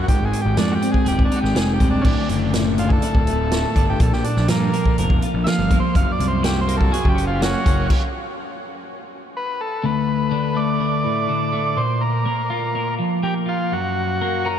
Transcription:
0.03 transistor combo organ F#4
0.08 picked electric bass G#1, clean electric guitar G#2, transistor combo organ G4, kick, closed hi-hat
0.22 picked electric bass G#1, transistor combo organ G#4
0.33 closed hi-hat
0.42 picked electric bass G#1, transistor combo organ G4
0.57 picked electric bass F2, clean electric guitar G#3, transistor combo organ D4, snare, closed hi-hat
0.72 transistor combo organ F#4 G4
0.82 clean electric guitar C4, closed hi-hat
0.92 transistor combo organ G#4, kick
1.05 picked electric bass D#1, transistor combo organ G4, clean electric guitar G#4, closed hi-hat
1.19 kick
1.25 transistor combo organ D4
1.32 clean electric guitar D#4, closed hi-hat
1.36 transistor combo organ F#4
1.41 picked electric bass G#1, transistor combo organ G4, snare
1.55 picked electric bass F1, clean electric guitar G#3, transistor combo organ G#4, snare, closed hi-hat
1.74 transistor combo organ G4
1.80 picked electric bass D#1, clean electric guitar C4, kick, closed hi-hat
1.91 transistor combo organ D4
2.01 picked electric bass D1, clean electric guitar D2, transistor combo organ C#4, kick, crash
2.05 transistor combo organ D4
2.29 picked electric bass F#1, closed hi-hat
2.54 clean electric guitar A2, snare, closed hi-hat
2.78 clean electric guitar D3, transistor combo organ F4, closed hi-hat
2.88 transistor combo organ G#4, kick
2.93 transistor combo organ A4
3.02 clean electric guitar E4, closed hi-hat
3.15 picked electric bass D1, kick
3.27 clean electric guitar A3, closed hi-hat
3.52 clean electric guitar A2, snare, closed hi-hat
3.76 picked electric bass G1, clean electric guitar D3, kick, closed hi-hat
3.90 transistor combo organ G4
4.00 picked electric bass A#1, clean electric guitar A#2, transistor combo organ A4, kick, closed hi-hat
4.12 picked electric bass A#1, transistor combo organ G4, snare
4.24 transistor combo organ D4, closed hi-hat
4.36 picked electric bass A#1, snare
4.48 picked electric bass G2, clean electric guitar F3, transistor combo organ A#3, snare, closed hi-hat
4.73 clean electric guitar A#3, closed hi-hat
4.85 kick
4.98 picked electric bass F1, clean electric guitar A#4, closed hi-hat
5.10 kick
5.22 clean electric guitar F4, closed hi-hat
5.34 picked electric bass A#1
5.44 clean electric guitar F3, transistor combo organ E5 F5, snare, closed hi-hat
5.59 picked electric bass G1
5.71 clean electric guitar A#3, kick, closed hi-hat
5.80 transistor combo organ C5
5.95 picked electric bass F#1, clean electric guitar F#2, transistor combo organ F5, kick, closed hi-hat
6.12 transistor combo organ D5
6.20 picked electric bass C2, closed hi-hat
6.27 transistor combo organ C5
6.43 clean electric guitar F#3, transistor combo organ G4, snare, closed hi-hat
6.61 transistor combo organ C5
6.68 clean electric guitar A#3, closed hi-hat
6.77 transistor combo organ A4, kick
6.92 clean electric guitar F#4, transistor combo organ G#4, closed hi-hat
7.05 picked electric bass F#1, kick
7.09 transistor combo organ G4
7.16 clean electric guitar C#4, closed hi-hat
7.27 transistor combo organ F4
7.41 clean electric guitar F#3, transistor combo organ C#4 F#4, snare, closed hi-hat
7.65 picked electric bass F#1, clean electric guitar A#3, kick, closed hi-hat
7.90 kick, crash
9.37 transistor combo organ B4
9.61 transistor combo organ A4
9.83 clean electric guitar D2, transistor combo organ B4
10.31 clean electric guitar D3
10.55 clean electric guitar A3, transistor combo organ D5
10.80 clean electric guitar D3
11.04 clean electric guitar A2
11.28 clean electric guitar D3
11.53 clean electric guitar A3
11.76 clean electric guitar A#2, transistor combo organ C5
12.01 transistor combo organ A#4
12.26 clean electric guitar A#3
12.50 clean electric guitar F4
12.75 clean electric guitar A#3
12.99 clean electric guitar F3
13.23 clean electric guitar A#3, transistor combo organ G4
13.46 clean electric guitar F4, transistor combo organ F4
13.72 clean electric guitar F#2, transistor combo organ F#4
14.21 clean electric guitar A#3
14.45 clean electric guitar C#4, transistor combo organ A#4

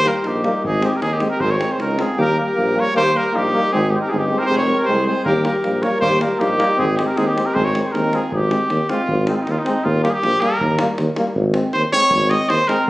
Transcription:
0.04 euphonium G3, trombone A#3, alto saxophone G4, trumpet A#4, davul high
0.16 davul high
0.24 tuba A#1, alto saxophone D#4, trumpet G4, davul high
0.44 euphonium G3, trombone A#3, davul high
0.63 tuba G#1, alto saxophone D#4, trumpet G#4, davul low
0.75 davul high
0.81 euphonium G#3, trombone C4, alto saxophone D#4, davul high
0.85 trumpet G4
0.94 alto saxophone G4, trumpet A#4, davul high
1.00 tuba D#2, alto saxophone D#4, trumpet G#4, davul high
1.11 alto saxophone D#4, trumpet G4
1.20 euphonium G#3, trombone C4, davul high
1.30 alto saxophone G4, trumpet A#4
1.40 tuba G#1, alto saxophone G#4, trumpet C5, davul low
1.50 alto saxophone A#4, trumpet C#5, davul high
1.58 euphonium G#3, trombone C4, davul high
1.70 alto saxophone G#4, trumpet C5
1.79 tuba C#2, alto saxophone D#4, trumpet A#4, davul high
1.91 davul high
1.97 euphonium G#3, trombone C4, alto saxophone F4, davul high
2.01 trumpet G#4
2.09 davul high
2.17 tuba D#2, euphonium G3, trombone A#3, alto saxophone G4, trumpet A#4
2.36 euphonium G3, trombone A#3, alto saxophone G4, trumpet A#4
2.55 tuba A#1, euphonium G3, trombone A#3
2.75 euphonium G3, trombone A#3, alto saxophone A#4
2.80 trumpet C#5
2.94 tuba D#2, euphonium G3, trombone A#3, alto saxophone G4, trumpet C5
3.14 euphonium G3, trombone A#3, alto saxophone G4, trumpet A#4
3.33 tuba A#1, euphonium G3, trombone A#3, alto saxophone D#4, trumpet G4
3.52 euphonium G3, trombone A#3
3.72 tuba G#1, euphonium G#3, trombone C4, alto saxophone D#4, trumpet G#4
3.90 euphonium G#3, trombone C4, trumpet G4
3.94 alto saxophone D#4
4.01 alto saxophone G4, trumpet A#4
4.09 tuba G1, euphonium G#3, trombone C4, alto saxophone D#4, trumpet G#4
4.19 alto saxophone D#4, trumpet G4
4.30 euphonium G#3, trombone C4
4.36 alto saxophone G#4, trumpet A#4 C5
4.43 alto saxophone G4, trumpet C5
4.48 tuba F1, euphonium G#3, trombone C4, alto saxophone G#4
4.57 alto saxophone A#4, trumpet C#5
4.68 euphonium G#3, trombone C4
4.77 trumpet A#4
4.81 alto saxophone G4, trumpet C5
4.86 tuba C2, euphonium G#3, trombone C4
4.91 alto saxophone G#4
5.06 euphonium G#3, trombone C4, alto saxophone G#4, trumpet C5
5.24 tuba D#2, euphonium G3, trombone A#3, alto saxophone G4, trumpet A#4, davul low
5.36 davul high
5.44 euphonium G3, trombone A#3, alto saxophone G4, trumpet A#4, davul high
5.55 davul high
5.63 tuba A#1, euphonium G3, trombone A#3, davul high
5.82 euphonium G3, trombone A#3, alto saxophone A#4, trumpet C#5, davul high
6.00 tuba D#2, euphonium G3, trombone A#3, alto saxophone G4, trumpet C5, davul low
6.13 davul high
6.19 euphonium G3, trombone A#3, alto saxophone G4, trumpet A#4, davul high
6.32 davul high
6.38 tuba A#1, euphonium G3, trombone A#3, alto saxophone D#4, trumpet G4, davul high
6.58 euphonium G3, trombone A#3, davul high
6.77 tuba G#1, euphonium G#3, trombone C4, alto saxophone D#4, trumpet G#4, davul low
6.89 davul high
6.97 euphonium G#3, trombone C4, alto saxophone D#4, trumpet G4, davul high
7.06 alto saxophone G4, trumpet A#4, davul high
7.17 tuba D#2, euphonium G#3, trombone C4, alto saxophone D#4, trumpet G#4, davul high
7.27 alto saxophone D#4, trumpet G4
7.35 euphonium G#3, trombone C4, davul high
7.45 alto saxophone G4, trumpet A#4
7.54 tuba G#1, euphonium G#3, trombone C4, alto saxophone G#4, trumpet C5, davul low
7.64 alto saxophone A#4, trumpet C#5
7.75 euphonium G#3, trombone C4, davul high
7.82 alto saxophone G#4 A#4, trumpet C5 C#5
7.86 davul high
7.92 tuba D#2, euphonium G#3, trombone C4, alto saxophone D#4, trumpet A#4, davul high
8.04 davul high
8.12 euphonium G#3, trombone C4, alto saxophone F4, trumpet G#4, davul high
8.32 tuba G#1, trumpet G4, davul low
8.50 euphonium G#3, trombone C4, davul high
8.70 tuba D#2, davul high
8.89 euphonium G#3, trombone C4, trumpet F4, davul high
9.09 tuba G#1, davul low
9.27 euphonium G#3, trombone C4, trumpet D#4, davul high
9.35 trumpet F4
9.43 trumpet D#4
9.47 tuba D#2, trumpet F4, davul high
9.59 trumpet D#4
9.65 euphonium G#3, trombone C4, davul high
9.84 tuba D#2, trumpet F4, davul low
10.02 euphonium G3, trombone A#3, trumpet G4, davul high
10.10 trumpet G4 G#4
10.23 tuba A#1, davul high
10.41 euphonium G3, trombone A#3, trumpet A#4, davul high
10.60 tuba D#2, davul low
10.71 davul high
10.79 euphonium G3, trombone A#3, davul high
10.98 tuba D#2, davul high
11.16 euphonium G3, trombone A#3, davul high
11.27 davul high
11.36 tuba G#1, davul low
11.54 euphonium G#3, trombone C4, davul high
11.73 tuba D#2, trumpet C5, davul high
11.93 euphonium G#3, trombone C4, trumpet C#5, davul high
12.11 tuba G#1, davul low
12.29 euphonium G#3, trombone C4, trumpet D#5, davul high
12.49 tuba D#2, trumpet C5, davul high
12.68 euphonium G#3, trombone C4, trumpet A#4, davul high

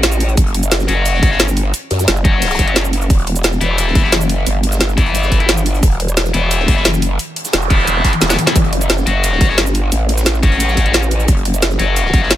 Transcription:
Already playing: wobble bass A1
0.03 snare, closed hi-hat, shaker
0.12 shaker
0.20 closed hi-hat, open hi-hat, shaker
0.28 closed hi-hat, shaker
0.37 wobble bass F#1, kick, closed hi-hat, shaker
0.47 closed hi-hat
0.54 closed hi-hat
0.63 closed hi-hat, shaker
0.71 snare, closed hi-hat, shaker
0.80 snare, shaker
0.88 wobble bass F#1, distorted electric guitar F#3 C#4 F#4, closed hi-hat
1.05 closed hi-hat, shaker
1.14 snare
1.23 wobble bass G1, kick, closed hi-hat
1.31 distorted electric guitar F#3 C#4 F#4, snare
1.40 snare, closed hi-hat, shaker
1.48 snare, shaker
1.57 closed hi-hat, open hi-hat, shaker
1.74 closed hi-hat, shaker
1.90 wobble bass F#2, closed hi-hat
1.99 snare, closed hi-hat, shaker
2.08 wobble bass F#1, snare, closed hi-hat, shaker
2.16 shaker
2.25 distorted electric guitar F#3 C#4 F#4, kick, closed hi-hat
2.42 snare, closed hi-hat, shaker
2.45 snare, closed hi-hat
2.50 snare, closed hi-hat, shaker
2.55 snare, closed hi-hat
2.59 wobble bass F#1, kick, closed hi-hat
2.67 distorted electric guitar F#3 C#4 F#4, closed hi-hat
2.75 snare, closed hi-hat, shaker
2.85 shaker
2.93 closed hi-hat, open hi-hat, shaker
3.01 closed hi-hat, shaker
3.10 wobble bass E1, kick, closed hi-hat, shaker
3.19 closed hi-hat
3.27 closed hi-hat
3.36 closed hi-hat, shaker
3.43 snare, closed hi-hat, shaker
3.52 snare, shaker
3.61 wobble bass E1, distorted electric guitar E3 B3 E4, closed hi-hat
3.78 closed hi-hat, shaker
3.87 snare
3.95 wobble bass F#1, kick, closed hi-hat
4.04 distorted electric guitar E3 B3 E4, snare
4.12 snare, closed hi-hat, shaker
4.21 snare, shaker
4.29 closed hi-hat, open hi-hat, shaker
4.46 wobble bass G1, closed hi-hat, shaker
4.63 closed hi-hat
4.72 snare, closed hi-hat, shaker
4.80 snare, closed hi-hat, shaker
4.89 shaker
4.97 distorted electric guitar E3 B3 E4, kick, closed hi-hat
5.06 closed hi-hat
5.15 closed hi-hat, shaker
5.23 snare, shaker
5.32 kick, closed hi-hat
5.40 distorted electric guitar E3 B3 E4, closed hi-hat
5.48 snare, closed hi-hat, shaker
5.57 shaker
5.66 closed hi-hat, open hi-hat, shaker
5.74 closed hi-hat, shaker
5.83 wobble bass E1, kick, closed hi-hat, shaker
5.91 closed hi-hat
6.00 closed hi-hat
6.08 closed hi-hat, shaker
6.17 snare, closed hi-hat, shaker
6.25 snare, shaker
6.34 wobble bass E1, distorted electric guitar E3 B3 E4, closed hi-hat
6.51 closed hi-hat, shaker
6.59 snare
6.68 wobble bass F#1, kick, closed hi-hat
6.76 distorted electric guitar E3 B3 E4, snare
6.85 snare, closed hi-hat, shaker
6.93 snare, shaker
7.02 closed hi-hat, open hi-hat, shaker
7.19 closed hi-hat, noise sweep, shaker
7.36 closed hi-hat
7.45 snare, closed hi-hat, shaker
7.53 wobble bass E1, snare, closed hi-hat, shaker
7.62 shaker
7.70 distorted electric guitar E3 B3 E4, kick, closed hi-hat
7.87 wobble bass E1, closed hi-hat, shaker
8.04 kick, snare, closed hi-hat
8.13 closed hi-hat
8.21 wobble bass E1, snare, closed hi-hat, shaker
8.25 snare, closed hi-hat
8.29 distorted electric guitar E3 B3 E4, snare, closed hi-hat, zap, shaker
8.34 snare, closed hi-hat
8.38 closed hi-hat, open hi-hat, shaker
8.47 distorted electric guitar E3 B3 E4, snare, shaker
8.56 wobble bass F#1, kick, closed hi-hat, shaker
8.64 closed hi-hat
8.73 closed hi-hat
8.81 closed hi-hat, shaker
8.89 snare, closed hi-hat, shaker
8.98 snare, shaker
9.06 wobble bass F#1, distorted electric guitar F#3 C#4 F#4, closed hi-hat
9.24 closed hi-hat, shaker
9.32 snare
9.41 wobble bass G1, kick, closed hi-hat
9.49 distorted electric guitar F#3 C#4 F#4, snare
9.58 snare, closed hi-hat, shaker
9.66 snare, shaker
9.74 closed hi-hat, open hi-hat, shaker
9.92 wobble bass A1, closed hi-hat, shaker
10.09 closed hi-hat
10.18 snare, closed hi-hat, shaker
10.25 snare, closed hi-hat, shaker
10.35 shaker
10.42 distorted electric guitar F#3 C#4 F#4, kick, closed hi-hat
10.52 closed hi-hat
10.60 closed hi-hat, shaker
10.69 snare, shaker
10.77 kick, closed hi-hat
10.86 distorted electric guitar F#3 C#4 F#4, closed hi-hat
10.93 snare, closed hi-hat, shaker
11.03 shaker
11.11 closed hi-hat, open hi-hat, shaker
11.20 closed hi-hat, shaker
11.28 wobble bass F#1, kick, closed hi-hat, shaker
11.37 closed hi-hat
11.45 closed hi-hat
11.54 closed hi-hat, shaker
11.62 snare, closed hi-hat, shaker
11.70 snare, shaker
11.79 wobble bass F#1, distorted electric guitar F#3 C#4 F#4, closed hi-hat
11.96 closed hi-hat, shaker
12.05 snare
12.14 wobble bass G1, kick, closed hi-hat
12.22 distorted electric guitar F#3 C#4 F#4, snare
12.30 snare, closed hi-hat, shaker

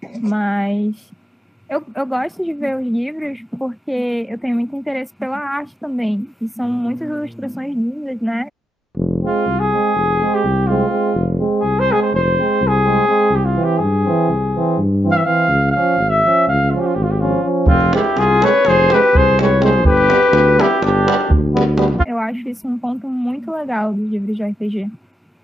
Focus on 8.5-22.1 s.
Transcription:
8.96 tuba F1
9.22 euphonium G#3, trombone C4, flugelhorn F4
9.46 tuba C2
9.59 flugelhorn G#4
9.72 euphonium G#3, trombone C4
9.95 tuba F1
10.20 euphonium G#3, trombone C4
10.34 flugelhorn G4
10.44 tuba C2
10.67 euphonium G#3, trombone C4, flugelhorn F4
10.89 euphonium G#3, trombone C4
11.14 tuba F1
11.39 euphonium G#3, trombone C4
11.60 tuba C2, flugelhorn G#4
11.79 flugelhorn C5
11.87 euphonium G#3, trombone C4
11.92 flugelhorn G#4
12.02 flugelhorn C5
12.12 tuba F1, flugelhorn C5
12.38 euphonium G#3, trombone C4
12.61 tuba C2
12.67 flugelhorn G#4
12.84 euphonium G#3, trombone C4
13.08 euphonium G#3, trombone C4
13.30 tuba C2
13.35 flugelhorn G4
13.45 flugelhorn F4
13.56 euphonium E3, trombone C4
13.64 flugelhorn G4
13.78 tuba G2, flugelhorn G#4
14.05 euphonium E3, trombone C4
14.28 tuba C2
14.55 euphonium E3, trombone C4
14.78 tuba G2
15.04 euphonium E3, trombone C4
15.11 flugelhorn F5
15.17 flugelhorn E5
15.25 euphonium E3, trombone C4, flugelhorn F5
15.48 tuba C#2
15.71 flugelhorn F5
15.75 euphonium F3, trombone C#4
15.97 tuba G#1
16.09 flugelhorn E5
16.24 euphonium F3, trombone C#4
16.48 tuba C#2, flugelhorn F5
16.70 euphonium F3, flugelhorn F4
16.74 trombone C#4
16.80 flugelhorn G4
16.87 flugelhorn F4
16.95 tuba G#1, flugelhorn G4
17.03 flugelhorn F4
17.11 flugelhorn G4
17.20 euphonium F3, trombone C#4, flugelhorn F4
17.44 euphonium F3, trombone C#4
17.66 tuba F1, trumpet C4, flugelhorn F4, davul low
17.81 davul high
17.91 euphonium G#3, trombone C4, flugelhorn G4, davul high
17.95 trumpet E4
18.04 davul high
18.17 tuba C2, trumpet F4, flugelhorn G#4, davul high
18.41 euphonium G#3, trombone C4, trumpet B4, flugelhorn C#5, davul high
18.53 davul high
18.65 tuba F1, trumpet G#4, flugelhorn C5, davul high
18.90 euphonium G#3, trombone C4, trumpet G4, flugelhorn B4, davul high
19.04 davul high
19.14 tuba C2, trumpet G#4, flugelhorn C5, davul low
19.39 euphonium G#3, trombone C4, trumpet B4, flugelhorn C#5, davul high
19.61 euphonium G#3, trombone C4, trumpet G#4, flugelhorn C5, davul high
19.73 davul high
19.84 tuba G1, trumpet G4, flugelhorn B4, davul low
19.97 davul high
20.10 euphonium G3, trombone B3, davul high
20.23 davul high
20.32 tuba D2, davul high
20.58 euphonium G3, trombone B3, trumpet E4, flugelhorn G4, davul high
20.71 davul high
20.81 tuba G1, trumpet D4, flugelhorn G4, davul high
21.05 euphonium G3, trombone B3, davul high
21.21 davul high
21.29 tuba D2, davul low
21.54 euphonium G3, trombone B3, davul high
21.77 euphonium G3, trombone B3, davul high
21.88 davul high
21.99 tuba F1, trumpet C4, flugelhorn F4, davul low

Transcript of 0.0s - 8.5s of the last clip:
Mas eu, eu gosto de ver os livros porque eu tenho muito interesse pela arte também. E são muitas ilustrações lindas, né?